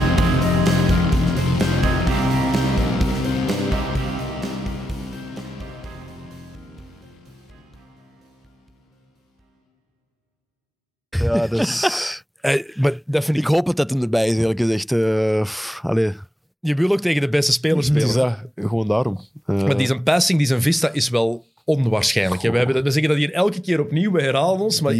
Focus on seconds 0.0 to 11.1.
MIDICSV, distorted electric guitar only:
0, 0, Header, 1, 2, 480
1, 0, Start_track
1, 0, Key_signature, -3, "minor"
1, 0, Tempo, 472813
1, 180, Time_signature, 4, 2, 24, 8
1, 11294, End_track
2, 0, Start_track
2, 0, Title_t, "Distorted electric guitar"
2, 0, Program_c, 0, 30
2, 0, Note_on_c, 0, 41, 68
2, 0, Note_on_c, 0, 48, 58
2, 0, Note_on_c, 0, 53, 74
2, 0, Note_on_c, 0, 60, 74
2, 174, Note_off_c, 0, 41, 0
2, 186, Note_on_c, 0, 41, 89
2, 187, Note_off_c, 0, 48, 0
2, 199, Note_off_c, 0, 53, 0
2, 199, Note_on_c, 0, 48, 85
2, 211, Note_on_c, 0, 53, 96
2, 406, Note_off_c, 0, 53, 0
2, 418, Note_on_c, 0, 53, 70
2, 428, Note_off_c, 0, 48, 0
2, 440, Note_on_c, 0, 48, 55
2, 645, Note_off_c, 0, 41, 0
2, 657, Note_on_c, 0, 41, 74
2, 658, Note_off_c, 0, 48, 0
2, 669, Note_off_c, 0, 53, 0
2, 670, Note_on_c, 0, 48, 71
2, 681, Note_on_c, 0, 53, 84
2, 889, Note_off_c, 0, 53, 0
2, 901, Note_on_c, 0, 53, 71
2, 910, Note_off_c, 0, 48, 0
2, 922, Note_on_c, 0, 48, 54
2, 1124, Note_off_c, 0, 41, 0
2, 1136, Note_off_c, 0, 48, 0
2, 1136, Note_on_c, 0, 41, 83
2, 1148, Note_on_c, 0, 48, 96
2, 1149, Note_off_c, 0, 53, 0
2, 1161, Note_on_c, 0, 53, 85
2, 1366, Note_off_c, 0, 53, 0
2, 1378, Note_on_c, 0, 53, 65
2, 1389, Note_off_c, 0, 48, 0
2, 1401, Note_on_c, 0, 48, 47
2, 1585, Note_off_c, 0, 60, 0
2, 1605, Note_off_c, 0, 41, 0
2, 1617, Note_on_c, 0, 41, 68
2, 1620, Note_off_c, 0, 48, 0
2, 1632, Note_off_c, 0, 53, 0
2, 1632, Note_on_c, 0, 48, 68
2, 1644, Note_on_c, 0, 53, 81
2, 1851, Note_off_c, 0, 53, 0
2, 1863, Note_on_c, 0, 53, 67
2, 1873, Note_off_c, 0, 48, 0
2, 1886, Note_on_c, 0, 48, 56
2, 2082, Note_off_c, 0, 41, 0
2, 2085, Note_off_c, 0, 48, 0
2, 2085, Note_off_c, 0, 53, 0
2, 2098, Note_on_c, 0, 48, 80
2, 2116, Note_on_c, 0, 55, 87
2, 2126, Note_on_c, 0, 60, 102
2, 2336, Note_off_c, 0, 60, 0
2, 2341, Note_on_c, 0, 60, 70
2, 2364, Note_off_c, 0, 55, 0
2, 2368, Note_on_c, 0, 55, 56
2, 2575, Note_off_c, 0, 48, 0
2, 2579, Note_on_c, 0, 48, 78
2, 2593, Note_off_c, 0, 55, 0
2, 2597, Note_on_c, 0, 55, 74
2, 2605, Note_off_c, 0, 60, 0
2, 2609, Note_on_c, 0, 60, 83
2, 2812, Note_off_c, 0, 60, 0
2, 2816, Note_on_c, 0, 60, 71
2, 2837, Note_off_c, 0, 55, 0
2, 2841, Note_on_c, 0, 55, 58
2, 3049, Note_off_c, 0, 48, 0
2, 3053, Note_on_c, 0, 48, 91
2, 3057, Note_off_c, 0, 55, 0
2, 3069, Note_on_c, 0, 55, 96
2, 3072, Note_off_c, 0, 60, 0
2, 3076, Note_on_c, 0, 60, 91
2, 3294, Note_off_c, 0, 60, 0
2, 3298, Note_on_c, 0, 60, 65
2, 3309, Note_off_c, 0, 55, 0
2, 3321, Note_on_c, 0, 55, 51
2, 3517, Note_off_c, 0, 48, 0
2, 3529, Note_on_c, 0, 48, 69
2, 3534, Note_off_c, 0, 55, 0
2, 3546, Note_on_c, 0, 55, 80
2, 3553, Note_off_c, 0, 60, 0
2, 3557, Note_on_c, 0, 60, 75
2, 3764, Note_off_c, 0, 60, 0
2, 3768, Note_on_c, 0, 60, 69
2, 3786, Note_off_c, 0, 55, 0
2, 3799, Note_on_c, 0, 55, 58
2, 3992, Note_off_c, 0, 48, 0
2, 4004, Note_on_c, 0, 48, 82
2, 4005, Note_off_c, 0, 55, 0
2, 4018, Note_on_c, 0, 55, 83
2, 4026, Note_off_c, 0, 60, 0
2, 4031, Note_on_c, 0, 60, 91
2, 4252, Note_off_c, 0, 60, 0
2, 4256, Note_on_c, 0, 60, 71
2, 4267, Note_off_c, 0, 55, 0
2, 4279, Note_on_c, 0, 55, 59
2, 4474, Note_off_c, 0, 48, 0
2, 4486, Note_on_c, 0, 48, 75
2, 4491, Note_off_c, 0, 55, 0
2, 4503, Note_on_c, 0, 55, 72
2, 4506, Note_off_c, 0, 60, 0
2, 4510, Note_on_c, 0, 60, 71
2, 4734, Note_off_c, 0, 60, 0
2, 4738, Note_on_c, 0, 60, 74
2, 4749, Note_off_c, 0, 55, 0
2, 4762, Note_on_c, 0, 55, 57
2, 4958, Note_off_c, 0, 48, 0
2, 4970, Note_on_c, 0, 48, 90
2, 4974, Note_off_c, 0, 55, 0
2, 4986, Note_on_c, 0, 55, 88
2, 4988, Note_off_c, 0, 60, 0
2, 4993, Note_on_c, 0, 60, 100
2, 5204, Note_off_c, 0, 60, 0
2, 5208, Note_on_c, 0, 60, 62
2, 5221, Note_off_c, 0, 55, 0
2, 5233, Note_on_c, 0, 55, 49
2, 5442, Note_off_c, 0, 48, 0
2, 5454, Note_on_c, 0, 48, 70
2, 5455, Note_off_c, 0, 55, 0
2, 5468, Note_on_c, 0, 55, 78
2, 5476, Note_off_c, 0, 60, 0
2, 5480, Note_on_c, 0, 60, 84
2, 5684, Note_off_c, 0, 60, 0
2, 5688, Note_on_c, 0, 60, 71
2, 5699, Note_off_c, 0, 55, 0
2, 5712, Note_on_c, 0, 55, 57
2, 5919, Note_off_c, 0, 48, 0
2, 5927, Note_off_c, 0, 55, 0
2, 5934, Note_on_c, 0, 41, 87
2, 5950, Note_on_c, 0, 48, 87
2, 5961, Note_on_c, 0, 53, 93
2, 6159, Note_off_c, 0, 53, 0
2, 6171, Note_on_c, 0, 53, 66
2, 6186, Note_off_c, 0, 48, 0
2, 6198, Note_on_c, 0, 48, 53
2, 6398, Note_off_c, 0, 41, 0
2, 6411, Note_off_c, 0, 48, 0
2, 6411, Note_on_c, 0, 41, 68
2, 6421, Note_off_c, 0, 53, 0
2, 6423, Note_on_c, 0, 48, 71
2, 6433, Note_on_c, 0, 53, 76
2, 6635, Note_off_c, 0, 53, 0
2, 6648, Note_on_c, 0, 53, 63
2, 6658, Note_off_c, 0, 48, 0
2, 6671, Note_on_c, 0, 48, 59
2, 6878, Note_off_c, 0, 41, 0
2, 6890, Note_off_c, 0, 48, 0
2, 6891, Note_on_c, 0, 41, 83
2, 6902, Note_on_c, 0, 48, 83
2, 6904, Note_off_c, 0, 53, 0
2, 6916, Note_on_c, 0, 53, 85
2, 7118, Note_off_c, 0, 53, 0
2, 7131, Note_on_c, 0, 53, 62
2, 7138, Note_off_c, 0, 48, 0
2, 7150, Note_on_c, 0, 48, 49
2, 7358, Note_off_c, 0, 41, 0
2, 7371, Note_on_c, 0, 41, 69
2, 7376, Note_off_c, 0, 48, 0
2, 7385, Note_off_c, 0, 53, 0
2, 7388, Note_on_c, 0, 48, 73
2, 7397, Note_on_c, 0, 53, 76
2, 7601, Note_off_c, 0, 53, 0
2, 7613, Note_on_c, 0, 53, 70
2, 7624, Note_off_c, 0, 48, 0
2, 7636, Note_on_c, 0, 48, 54
2, 7837, Note_off_c, 0, 48, 0
2, 7838, Note_off_c, 0, 41, 0
2, 7839, Note_off_c, 0, 53, 0
2, 7849, Note_on_c, 0, 48, 86
2, 7863, Note_on_c, 0, 55, 89
2, 7870, Note_off_c, 0, 60, 0
2, 7874, Note_on_c, 0, 60, 97
2, 8077, Note_off_c, 0, 60, 0
2, 8089, Note_on_c, 0, 60, 72
2, 8107, Note_off_c, 0, 55, 0
2, 8119, Note_on_c, 0, 55, 51
2, 8312, Note_off_c, 0, 48, 0
2, 8323, Note_off_c, 0, 55, 0
2, 8325, Note_on_c, 0, 48, 71
2, 8336, Note_off_c, 0, 60, 0
2, 8336, Note_on_c, 0, 55, 78
2, 8348, Note_on_c, 0, 60, 78
2, 8558, Note_off_c, 0, 60, 0
2, 8570, Note_on_c, 0, 60, 71
2, 8582, Note_off_c, 0, 55, 0
2, 8594, Note_on_c, 0, 55, 59
2, 8798, Note_off_c, 0, 48, 0
2, 8810, Note_on_c, 0, 48, 87
2, 8813, Note_off_c, 0, 55, 0
2, 8822, Note_off_c, 0, 60, 0
2, 8825, Note_on_c, 0, 55, 88
2, 8834, Note_on_c, 0, 60, 94
2, 9037, Note_off_c, 0, 60, 0
2, 9049, Note_on_c, 0, 60, 57
2, 9063, Note_off_c, 0, 55, 0
2, 9075, Note_on_c, 0, 55, 51
2, 9282, Note_off_c, 0, 48, 0
2, 9294, Note_on_c, 0, 48, 73
2, 9297, Note_off_c, 0, 55, 0
2, 9306, Note_off_c, 0, 60, 0
2, 9309, Note_on_c, 0, 55, 63
2, 9318, Note_on_c, 0, 60, 74
2, 9519, Note_off_c, 0, 60, 0
2, 9531, Note_on_c, 0, 60, 62
2, 9547, Note_off_c, 0, 55, 0
2, 9560, Note_on_c, 0, 55, 51
2, 9760, Note_off_c, 0, 60, 0
2, 9762, Note_off_c, 0, 48, 0
2, 9774, Note_off_c, 0, 55, 0
2, 11294, End_track
0, 0, End_of_file